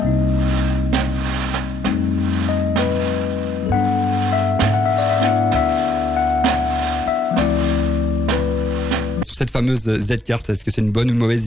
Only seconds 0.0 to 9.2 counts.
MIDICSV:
0, 0, Header, 1, 5, 480
1, 0, Start_track
1, 0, Tempo, 920245
1, 8, Time_signature, 4, 2, 24, 8
1, 4814, End_track
2, 0, Start_track
2, 0, Title_t, "Tine electric piano"
2, 0, Program_c, 0, 4
2, 0, Control_c, 0, 64, 127
2, 0, Note_on_c, 0, 55, 39
2, 0, Note_on_c, 0, 58, 33
2, 0, Note_on_c, 0, 75, 70
2, 14, Control_c, 0, 64, 0
2, 14, Note_on_c, 0, 60, 35
2, 33, Note_on_c, 0, 63, 45
2, 106, Control_c, 0, 64, 127
2, 949, Note_off_c, 0, 55, 0
2, 959, Note_off_c, 0, 58, 0
2, 961, Note_on_c, 0, 55, 42
2, 962, Note_off_c, 0, 60, 0
2, 963, Note_off_c, 0, 63, 0
2, 965, Note_on_c, 0, 57, 34
2, 968, Note_on_c, 0, 60, 35
2, 969, Note_on_c, 0, 63, 39
2, 972, Control_c, 0, 64, 0
2, 1067, Control_c, 0, 64, 127
2, 1261, Note_off_c, 0, 75, 0
2, 1297, Note_on_c, 0, 75, 68
2, 1455, Note_off_c, 0, 75, 0
2, 1455, Note_on_c, 0, 71, 74
2, 1892, Note_on_c, 0, 54, 41
2, 1911, Note_on_c, 0, 69, 37
2, 1919, Note_off_c, 0, 55, 0
2, 1921, Note_off_c, 0, 57, 0
2, 1923, Note_off_c, 0, 60, 0
2, 1924, Note_off_c, 0, 63, 0
2, 1928, Control_c, 0, 64, 0
2, 1932, Note_on_c, 0, 59, 39
2, 1940, Note_on_c, 0, 78, 77
2, 1942, Note_off_c, 0, 71, 0
2, 1952, Note_on_c, 0, 62, 45
2, 2022, Control_c, 0, 64, 127
2, 2256, Note_on_c, 0, 76, 68
2, 2258, Note_off_c, 0, 78, 0
2, 2471, Note_on_c, 0, 78, 63
2, 2484, Note_off_c, 0, 76, 0
2, 2533, Note_off_c, 0, 78, 0
2, 2533, Note_on_c, 0, 76, 62
2, 2595, Note_off_c, 0, 76, 0
2, 2599, Note_on_c, 0, 74, 64
2, 2660, Note_off_c, 0, 74, 0
2, 2660, Note_on_c, 0, 76, 64
2, 2704, Note_off_c, 0, 59, 0
2, 2710, Note_on_c, 0, 59, 36
2, 2716, Note_off_c, 0, 62, 0
2, 2722, Note_off_c, 0, 76, 0
2, 2723, Note_on_c, 0, 62, 34
2, 2725, Note_on_c, 0, 64, 41
2, 2736, Note_on_c, 0, 78, 69
2, 2895, Note_off_c, 0, 78, 0
2, 2899, Note_on_c, 0, 76, 68
2, 3216, Note_on_c, 0, 78, 76
2, 3218, Note_off_c, 0, 76, 0
2, 3691, Note_on_c, 0, 76, 69
2, 3703, Note_off_c, 0, 78, 0
2, 3812, Note_on_c, 0, 53, 44
2, 3827, Note_on_c, 0, 57, 45
2, 3828, Note_off_c, 0, 54, 0
2, 3837, Note_off_c, 0, 59, 0
2, 3837, Note_off_c, 0, 76, 0
2, 3838, Note_off_c, 0, 69, 0
2, 3843, Note_off_c, 0, 62, 0
2, 3845, Note_off_c, 0, 64, 0
2, 3847, Note_on_c, 0, 60, 38
2, 3849, Control_c, 0, 64, 0
2, 3852, Note_on_c, 0, 74, 73
2, 3868, Note_on_c, 0, 64, 49
2, 3952, Control_c, 0, 64, 127
2, 4340, Note_on_c, 0, 71, 64
2, 4342, Note_off_c, 0, 74, 0
2, 4778, Note_off_c, 0, 53, 0
2, 4785, Note_on_c, 0, 53, 45
2, 4799, Note_off_c, 0, 57, 0
2, 4809, Note_off_c, 0, 60, 0
2, 4814, Note_off_c, 0, 53, 0
2, 4814, Note_off_c, 0, 64, 0
2, 4814, Note_off_c, 0, 71, 0
2, 4814, End_track
3, 0, Start_track
3, 0, Title_t, "Upright bass"
3, 0, Program_c, 1, 32
3, 9, Note_on_c, 1, 36, 73
3, 945, Note_off_c, 1, 36, 0
3, 968, Note_on_c, 1, 41, 69
3, 1902, Note_off_c, 1, 41, 0
3, 1924, Note_on_c, 1, 43, 68
3, 2382, Note_off_c, 1, 43, 0
3, 2404, Note_on_c, 1, 44, 64
3, 2863, Note_off_c, 1, 44, 0
3, 2885, Note_on_c, 1, 38, 71
3, 3662, Note_off_c, 1, 38, 0
3, 3844, Note_on_c, 1, 38, 64
3, 4786, Note_off_c, 1, 38, 0
3, 4814, End_track
4, 0, Start_track
4, 0, Title_t, "Muted upright bass strokes"
4, 3684, Note_on_c, 9, 29, 31
4, 3736, Note_off_c, 9, 29, 0
4, 4814, End_track
5, 0, Start_track
5, 0, Title_t, "Drums"
5, 2, Note_on_c, 9, 25, 33
5, 484, Note_off_c, 9, 25, 0
5, 484, Note_on_c, 9, 25, 37
5, 484, Note_on_c, 9, 38, 37
5, 484, Note_on_c, 9, 44, 41
5, 536, Note_off_c, 9, 38, 0
5, 536, Note_off_c, 9, 44, 0
5, 801, Note_on_c, 9, 38, 24
5, 854, Note_off_c, 9, 38, 0
5, 962, Note_off_c, 9, 25, 0
5, 962, Note_on_c, 9, 25, 28
5, 962, Note_on_c, 9, 38, 23
5, 1014, Note_off_c, 9, 38, 0
5, 1438, Note_off_c, 9, 25, 0
5, 1438, Note_on_c, 9, 25, 32
5, 1438, Note_on_c, 9, 38, 36
5, 1438, Note_on_c, 9, 44, 42
5, 1490, Note_off_c, 9, 38, 0
5, 1490, Note_off_c, 9, 44, 0
5, 1917, Note_off_c, 9, 25, 0
5, 1917, Note_on_c, 9, 25, 32
5, 2396, Note_off_c, 9, 25, 0
5, 2396, Note_on_c, 9, 25, 28
5, 2396, Note_on_c, 9, 38, 39
5, 2396, Note_on_c, 9, 44, 46
5, 2448, Note_off_c, 9, 38, 0
5, 2448, Note_off_c, 9, 44, 0
5, 2717, Note_on_c, 9, 38, 21
5, 2769, Note_off_c, 9, 38, 0
5, 2876, Note_off_c, 9, 25, 0
5, 2876, Note_on_c, 9, 25, 32
5, 2876, Note_on_c, 9, 38, 23
5, 2928, Note_off_c, 9, 38, 0
5, 3359, Note_off_c, 9, 25, 0
5, 3359, Note_on_c, 9, 25, 34
5, 3359, Note_on_c, 9, 38, 39
5, 3359, Note_on_c, 9, 44, 46
5, 3411, Note_off_c, 9, 38, 0
5, 3411, Note_off_c, 9, 44, 0
5, 3841, Note_off_c, 9, 25, 0
5, 3841, Note_on_c, 9, 25, 26
5, 3841, Note_on_c, 9, 38, 22
5, 3893, Note_off_c, 9, 38, 0
5, 4321, Note_off_c, 9, 25, 0
5, 4321, Note_on_c, 9, 25, 26
5, 4321, Note_on_c, 9, 38, 36
5, 4321, Note_on_c, 9, 44, 45
5, 4373, Note_off_c, 9, 38, 0
5, 4373, Note_off_c, 9, 44, 0
5, 4646, Note_on_c, 9, 38, 24
5, 4698, Note_off_c, 9, 38, 0
5, 4814, Note_off_c, 9, 25, 0
5, 4814, End_track
0, 0, End_of_file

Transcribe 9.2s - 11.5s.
cette fameuse Z carte. Est-ce que c'est une bonne ou une mauvaise